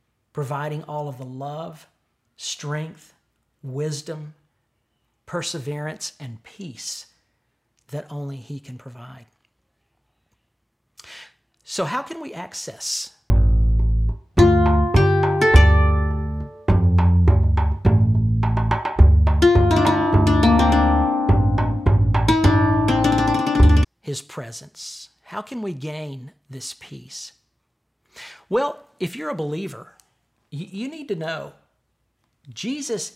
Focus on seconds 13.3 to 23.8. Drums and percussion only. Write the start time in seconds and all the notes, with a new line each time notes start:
13.79 darbuka ka
14.09 darbuka ka
14.38 darbuka dum
14.53 darbuka ka
14.66 darbuka tek
14.94 darbuka dum
15.23 darbuka tek
15.39 darbuka ka
15.54 darbuka dum
16.11 darbuka ka
16.40 darbuka ka
16.68 darbuka dum
16.84 darbuka ka
16.99 darbuka tek
17.28 darbuka dum
17.43 darbuka ka
17.57 darbuka tek
17.72 darbuka ka
17.86 darbuka dum
18.01 darbuka ka
18.15 darbuka ka
18.43 darbuka tek
18.57 darbuka ka
18.71 darbuka tek
18.85 darbuka ka
18.99 darbuka dum
19.27 darbuka tek
19.55 darbuka dum
19.71 darbuka ka
19.85 darbuka tek
20.14 darbuka dum
20.43 darbuka ka
20.72 darbuka ka
21.29 darbuka dum
21.58 darbuka tek
21.86 darbuka dum
22.02 darbuka ka
22.14 darbuka tek
22.44 darbuka dum
22.73 darbuka ka
23.03 darbuka ka
23.60 darbuka dum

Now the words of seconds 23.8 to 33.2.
His presence? How can we gain this peace? Well, if you're a believer, you need to know Jesus